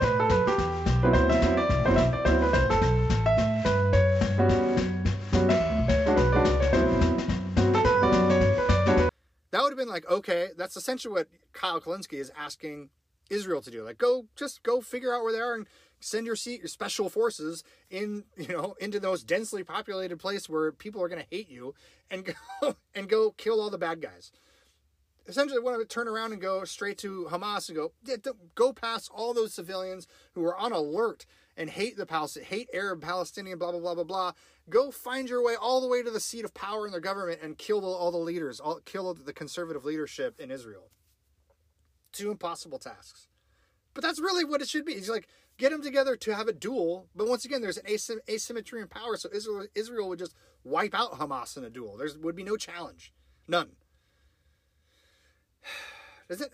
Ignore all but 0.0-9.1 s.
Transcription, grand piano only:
0.03 0.18 B4 loud
0.20 0.31 A4 medium
0.31 0.46 B4 medium
0.47 1.05 G4 medium
1.03 1.40 F#3 medium
1.03 1.40 B3 medium
1.03 1.41 C4 medium
1.03 1.41 E4 medium
1.03 1.14 B4 medium
1.13 1.31 C5 loud
1.29 1.59 E5 loud
1.42 1.57 F#3 medium
1.42 1.58 B3 medium
1.42 1.58 C4 medium
1.42 1.58 E4 medium
1.57 1.87 D5 loud
1.86 1.97 F#3 medium
1.86 1.97 B3 medium
1.86 1.97 C4 medium
1.86 1.98 E4 medium
1.86 1.97 C5 medium
1.96 2.01 E5 loud
2.13 2.25 D5 medium
2.25 2.41 F#3 medium
2.25 2.41 B3 medium
2.25 2.42 C4 medium
2.25 2.42 E4 medium
2.25 2.41 C5 medium
2.42 2.53 B4 medium
2.53 2.71 C5 medium
2.70 3.28 A4 medium
3.26 3.62 E5 loud
3.65 3.91 B4 medium
3.93 5.29 C#5 medium
4.38 4.75 G3 medium
4.38 4.75 B3 medium
4.38 4.75 C#4 medium
4.38 4.76 F#4 medium
5.33 5.48 G3 medium
5.33 5.49 B3 medium
5.33 5.49 C#4 medium
5.33 5.49 F#4 medium
5.49 5.75 E5 medium
5.88 6.17 C#5 medium
6.06 6.16 G#3 medium
6.06 6.16 C#4 medium
6.06 6.17 D4 medium
6.06 6.17 F#4 medium
6.16 6.34 B4 medium
6.32 6.44 G#3 medium
6.32 6.44 C#4 medium
6.32 6.45 D4 medium
6.32 6.45 F#4 medium
6.32 6.62 D5 medium
6.60 6.71 C#5 medium
6.73 7.14 F#3 medium
6.73 7.15 B3 medium
6.73 7.15 C4 medium
6.73 7.15 E4 medium
6.73 6.99 C5 medium
7.56 7.72 F#3 medium
7.56 7.72 B3 medium
7.56 7.72 C4 soft
7.56 7.73 F#4 medium
7.75 7.79 A4 loud
7.85 8.00 B4 loud
8.01 8.38 G3 medium
8.01 8.39 B3 medium
8.01 8.39 C#4 medium
8.01 8.39 F#4 medium
8.01 8.31 D5 loud
8.30 8.59 C#5 loud
8.58 8.68 B4 medium
8.69 8.86 D5 medium
8.86 8.96 G3 medium
8.86 8.96 B3 medium
8.86 8.97 D4 medium
8.86 8.97 F#4 medium
8.86 8.98 C#5 loud
8.98 9.09 B4 loud

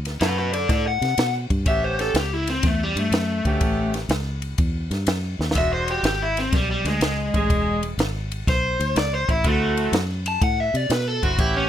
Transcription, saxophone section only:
1.65 2.27 B3 medium
1.65 2.27 C#4 medium
1.65 2.28 G4 medium
3.44 3.99 B3 medium
3.44 4.00 C#4 medium
3.44 4.00 G4 medium
5.55 6.17 G#3 medium
5.55 6.17 D4 medium
5.55 6.17 F#4 medium
7.33 7.88 G#3 medium
7.33 7.88 D4 medium
7.33 7.89 G#4 medium
9.43 10.05 C4 medium
9.43 10.05 E4 medium
9.43 10.06 F#4 medium
11.22 11.38 C4 medium
11.22 11.38 E4 medium
11.22 11.39 F#4 medium
11.38 11.68 B3 medium
11.38 11.68 C#4 medium
11.38 11.68 G4 loud

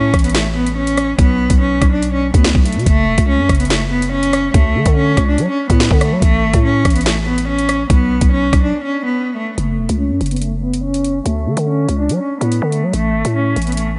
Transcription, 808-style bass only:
0.00 0.12 A2 loud
0.14 1.15 A1 loud
1.19 1.49 B1 loud
1.50 1.80 B1 loud
1.82 2.32 B1 loud
2.34 2.54 D2 loud
2.55 2.77 B1 loud
2.76 2.86 B2 loud
2.86 3.09 F#1 loud
3.07 3.17 E1 loud
3.18 3.40 C#2 loud
3.39 3.49 F#2 loud
3.49 4.50 F#1 loud
4.54 4.77 D2 loud
4.75 4.85 D3 loud
4.86 5.16 D3 loud
5.17 5.40 C#2 loud
5.38 5.48 F#3 loud
5.70 5.90 A2 loud
5.91 6.13 D3 loud
6.12 6.22 F#3 loud
6.22 6.45 A1 loud
6.43 6.53 G#1 loud
6.54 6.84 A2 loud
6.85 7.86 A1 loud
7.90 8.20 B1 loud
8.21 8.52 B1 loud
8.53 8.73 B1 loud
9.58 9.80 F#1 loud
9.79 9.89 E1 loud
9.89 10.12 C#2 loud
10.10 10.20 F#2 medium
10.21 11.22 F#1 loud
11.26 11.48 D2 loud
11.47 11.57 D3 loud
11.57 11.87 D3 medium
11.89 12.11 C#2 loud
12.10 12.20 F#3 loud
12.41 12.61 A2 loud
12.62 12.84 D3 loud
12.83 12.93 F#3 medium
12.93 13.16 A1 loud
13.14 13.24 G#1 loud
13.25 13.55 A2 medium
13.56 13.99 A1 loud

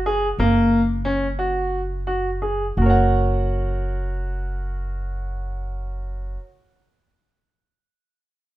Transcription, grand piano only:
0.06 0.26 G#4 medium
0.40 0.80 A#3 medium
1.05 1.25 C#4 medium
1.39 1.80 F#4 medium
2.07 2.28 F#4 medium
2.42 2.63 G#4 soft
2.78 6.36 F#4 soft
2.78 6.40 A#4 soft
2.86 6.44 C#5 soft
2.86 6.48 F#5 soft

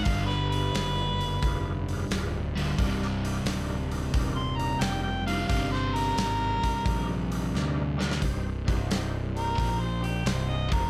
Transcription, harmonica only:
0.04 0.26 F5 loud
0.26 0.49 B4 loud
0.49 1.82 B4 loud
4.35 4.58 C6 loud
4.57 4.82 A#5 medium
4.81 5.02 G5 loud
5.02 5.25 G5 medium
5.26 5.47 F5 loud
5.48 5.71 F5 loud
5.72 5.96 C5 loud
5.95 7.27 A#4 loud
9.37 9.81 A#4 medium
9.80 10.06 C5 medium
10.05 10.29 G4 medium
10.28 10.51 C5 medium
10.49 10.71 D#5 medium
10.73 10.89 A#4 medium

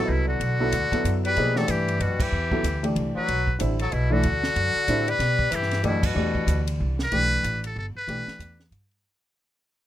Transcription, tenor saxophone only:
0.05 0.07 B2 soft
0.05 0.26 B2 medium
0.27 1.19 D3 medium
1.25 1.58 G3 medium
1.57 1.70 F#3 medium
1.68 2.02 E3 medium
2.00 2.22 B2 medium
2.21 2.84 E3 medium
3.15 3.57 F#3 medium
3.81 3.93 F#3 medium
3.92 4.14 B2 medium
4.12 5.10 D3 medium
5.08 5.53 G3 medium
5.51 5.83 E3 medium
5.83 6.04 B2 medium
6.04 6.68 B2 medium

